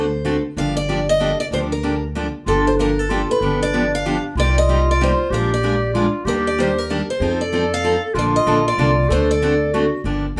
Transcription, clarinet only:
2.47 2.78 F4 medium
2.77 3.11 D4 medium
3.09 3.42 F4 medium
3.40 4.36 D4 medium
4.37 5.32 F4 loud
5.31 5.94 G4 loud
5.94 6.27 F4 medium
6.25 6.94 G4 loud
7.19 8.16 A4 loud
8.14 9.11 F4 loud
9.09 9.73 A4 loud
9.74 10.03 F#4 medium

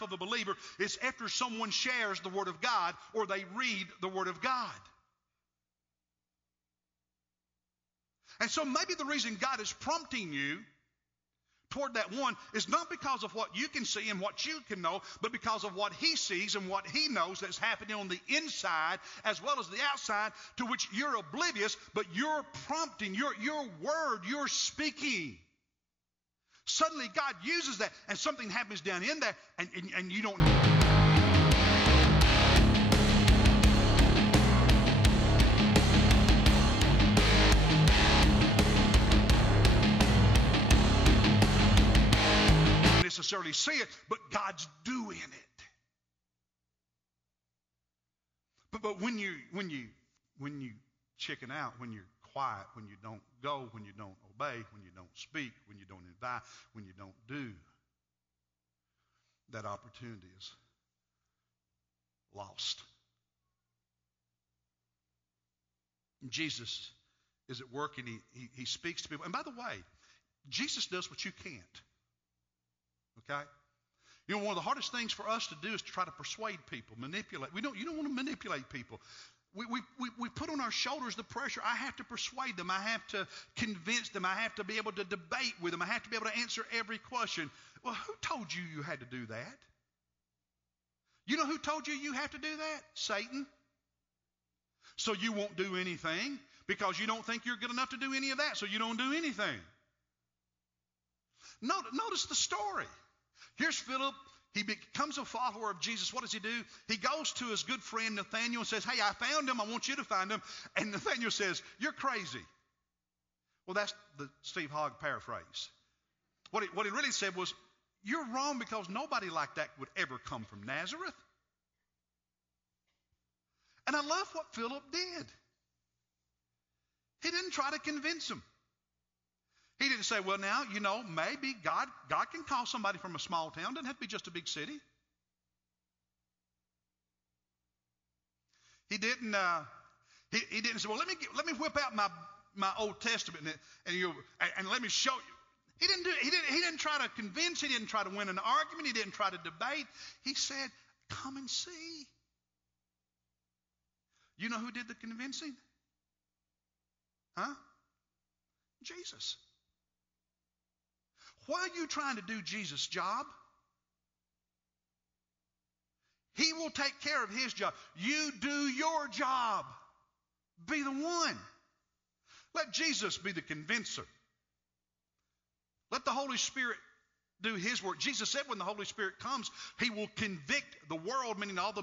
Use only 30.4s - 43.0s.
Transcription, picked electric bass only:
30.40 30.54 G#1 medium
30.82 31.03 G#1 medium
31.16 31.38 F#2 medium
31.52 31.73 F#2 medium
31.88 32.09 C2 medium
32.22 32.69 C#1 medium
32.92 33.16 C#1 loud
33.28 33.52 C#1 medium
33.64 34.10 C#1 medium
34.34 34.81 B1 medium
35.05 35.52 C#1 medium
35.75 36.22 C#1 medium
36.46 36.69 C#1 loud
36.82 37.05 G1 medium
37.17 37.64 G#1 medium
37.88 38.35 C#1 medium
38.59 38.82 C#1 medium
38.94 39.17 C#1 medium
39.30 39.76 C#1 medium
40.00 40.47 B1 medium
40.71 41.18 C#1 medium
41.42 41.89 F#1 medium
42.13 42.36 G#1 loud
42.48 42.72 G#1 medium
42.84 43.02 A1 medium

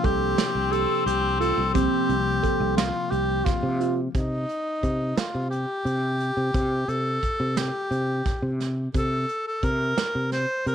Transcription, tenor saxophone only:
0.05 0.73 G4 loud
0.72 1.05 A4 medium
1.06 1.38 G4 medium
1.40 1.72 A4 medium
1.73 2.73 G4 medium
2.77 3.12 F4 medium
3.10 3.46 G4 medium
3.45 3.97 F4 medium
4.15 5.18 D#4 medium
5.17 5.50 F4 medium
5.50 6.90 G4 medium
6.89 7.59 A4 loud
7.57 8.60 G4 medium
8.95 9.43 A4 medium
9.47 9.65 A4 medium
9.64 10.32 A#4 medium
10.32 10.64 C5 medium
10.67 10.74 A#4 medium

